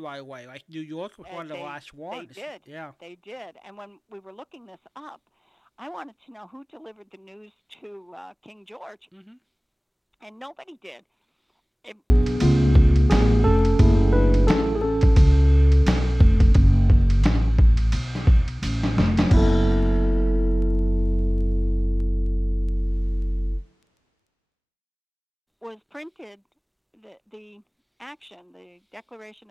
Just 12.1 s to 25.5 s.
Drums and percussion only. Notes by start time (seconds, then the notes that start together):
12.26 ride
12.40 ride
12.75 kick
12.96 ride
13.11 snare, hi-hat pedal, ride
13.65 ride
13.79 kick, ride
14.34 ride
14.48 snare, hi-hat pedal, ride
15.01 kick, ride
15.16 kick, ride
15.72 ride
15.86 snare, hi-hat pedal, ride
16.20 kick
16.40 kick, ride
16.54 kick, ride
16.90 kick
17.10 ride
17.24 snare, hi-hat pedal, ride
17.58 kick
17.77 ride
17.92 ride
18.15 snare
18.27 kick
18.48 ride
18.63 hi-hat pedal, ride
18.83 snare
18.98 snare
19.17 snare, ride
19.31 kick, crash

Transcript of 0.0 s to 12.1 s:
right away. Like New York was Uh, one of the last ones. They did. Yeah. They did. And when we were looking this up, I wanted to know who delivered the news to uh, King George, Mm-hmm. and nobody did. It